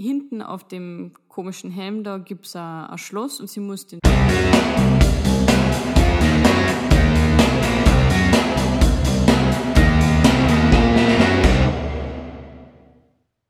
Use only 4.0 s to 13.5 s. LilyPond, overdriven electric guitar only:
\new Staff \with { instrumentName = "Overdriven electric guitar" } { \clef bass \time 4/4 \key c \minor \tempo 4 = 126 <c g c'>8 <fis des' fis'>8 r8 <c g>8 r8 <c g>8 <c g>8 r8 | <f c' f'>8 <ees bes ees'>8 <fis des' fis'>8 r8 <ees bes ees'>4 <c g>8 <bes, f bes>8 | <c g c'>8 <fis des' fis'>8 r8 <c g>8 r8 <c g>8 <c g>8 r8 | <ees bes ees'>4 <c g c'>8 <ees bes ees'>8 <bes f' bes'>4 <fis cis' fis'>8 <c g c' ees'>8 |
r1 | }